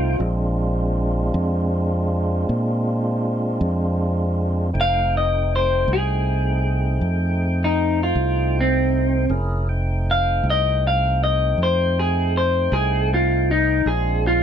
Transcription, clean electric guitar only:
Already playing: F4
4.81 F5
5.17 D#5
5.56 C5
5.93 G#4
7.64 D#4
8.03 F4
8.61 C4
10.11 F5
10.50 D#5
10.87 F5
11.24 D#5
11.63 C5
11.99 G#4
12.37 C5
12.73 G#4
13.14 F4
13.51 D#4
13.87 G#4
14.27 F4

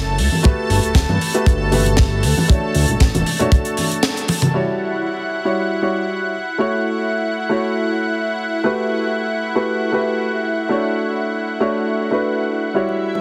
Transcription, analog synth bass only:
Already playing: F#1
0.19 C#2
0.70 G1
0.84 D1
0.95 D1
1.09 G2
1.47 G1
2.24 D2
2.75 D2
2.89 A1
3.01 A1
3.15 D1

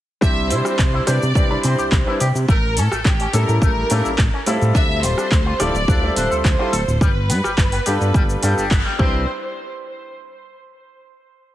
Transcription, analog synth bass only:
0.22 C2
0.51 C3
0.79 C2
1.08 C3
1.23 C3
1.35 C2
1.64 C3
1.79 C2
1.92 C2
2.21 C3
2.35 C3
2.49 A1
2.77 A2
2.92 A1
3.05 A1
3.34 A2
3.49 A2
3.62 A1
3.91 A2
4.05 A1
4.18 A1
4.47 A2
4.62 A2
4.75 D2
5.04 D1
5.31 D2
5.60 D1
5.74 D1
5.88 D2
6.16 D1
6.31 D2
6.45 D2
6.73 D1
6.88 D1
7.01 G1
7.30 G2
7.45 G1
7.58 G1
7.87 G2
8.01 G2
8.14 G1
8.43 G2
8.58 G1
8.71 G1
8.99 C2

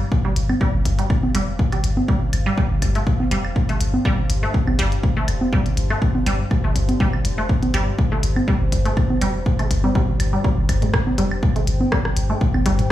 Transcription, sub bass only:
0.36 G1
0.74 G1
0.85 G1
1.35 F1
1.84 G1
2.33 G1
2.71 G1
2.82 G1
3.31 F1
3.81 G1
4.30 G1
4.67 G1
4.79 G1
5.28 F1
5.77 G1
6.26 G1
6.64 G1
6.76 G1
7.25 F1
7.74 G1
8.23 G1
8.61 G1
8.72 G1
9.22 F1
9.71 G1
10.20 G1
10.58 G1
10.69 G1
11.18 F1
11.67 G1
12.17 G1
12.54 G1
12.66 G1

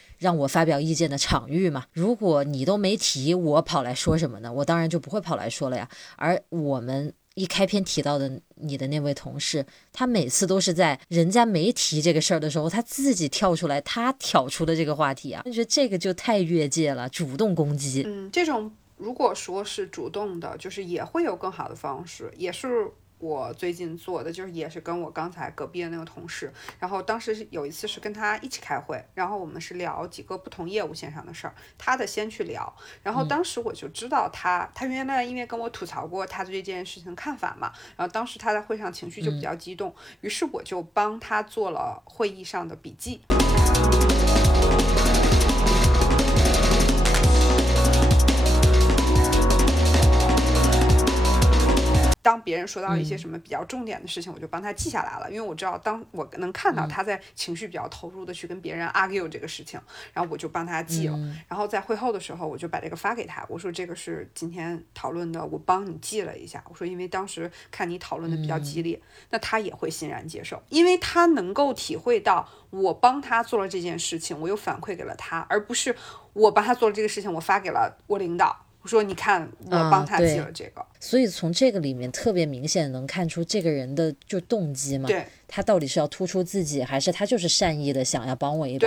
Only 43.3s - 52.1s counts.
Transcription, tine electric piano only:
Already playing: G#3 A#3 D#4 F#4
43.54 G#3
43.58 D#4 F#4
44.42 G#3 A#3
44.46 D#3 F#4
44.95 G#3 A#3 D#4 F#4
45.83 G#3 A#3 D#4 F#4
46.33 G#3 A#3
46.38 D#3 F#4
47.23 C#4 D#4
47.27 F#4
47.75 A#3 C#4 D#4 F#4
48.62 A#3 C#4 D#4 F#4
49.14 C#4 D#4
49.19 F#4
50.00 A#3 C#4
50.04 D#4 F#4
50.54 A#3 C#4 D#4 F#4
51.41 A#3 C#4 D#4 F#4
51.93 A#3 C#4 D#4 F#4

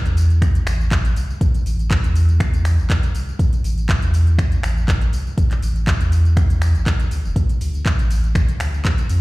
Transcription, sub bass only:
0.06 E2
0.67 A1
1.16 C2
1.41 A1
1.66 A1
2.04 E2
2.78 G1
3.15 C2
3.39 A1
3.64 A1
4.02 E2
4.63 A1
5.13 C2
5.38 A1
5.62 A1
6.00 E2
6.75 G1
7.11 D2
7.24 D1
7.36 D2
7.61 D2
7.99 A1
8.60 D2
9.10 F2

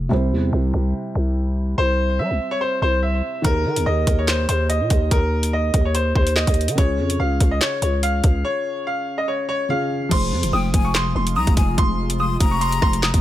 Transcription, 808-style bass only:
0.11 C2
0.32 E2
0.53 C2
0.74 C2
1.15 C2
1.78 C2
2.20 G3
2.31 C2
2.82 C2
3.45 D#2
3.65 D#3
3.76 D#2
3.86 D#2
4.07 D#2
4.49 D#2
4.81 A#2
4.90 D#2
5.11 D#2
5.74 D#2
6.15 D#2
6.47 D#2
6.68 D#3
6.78 C#2
6.99 F2
7.20 C#2
7.40 C#2
7.82 C#2
8.24 C#2
10.11 F1
10.32 F2
10.43 F1
10.53 F1
10.74 F1
11.15 F1
11.36 C2
11.47 F1
11.57 F1
11.78 F1
12.40 F1
12.82 F1
13.14 F1

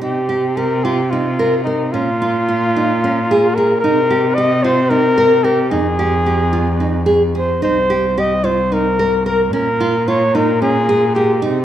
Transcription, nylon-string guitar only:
0.01 D#4
0.29 G4
0.57 G4
0.85 F4
1.13 D#4
1.39 A#4
1.67 A#4
1.94 C#4
2.22 F4
2.49 F4
2.76 D#4
3.04 C#4
3.31 G#4
3.58 G#4
3.84 D#4
4.10 G4
4.38 G4
4.64 F4
4.90 D#4
5.18 A#4
5.44 A#4
5.71 D#4
5.99 G4
6.26 G4
6.53 F4
6.80 D#4
7.06 G#4
7.35 G#4
7.62 D#4
7.90 G4
8.18 G4
8.44 F4
8.72 D#4
8.99 A#4
9.26 A#4
9.53 C#4
9.80 F4
10.08 F4
10.35 D#4
10.62 C#4
10.89 G#4
11.16 G#4
11.42 D#4

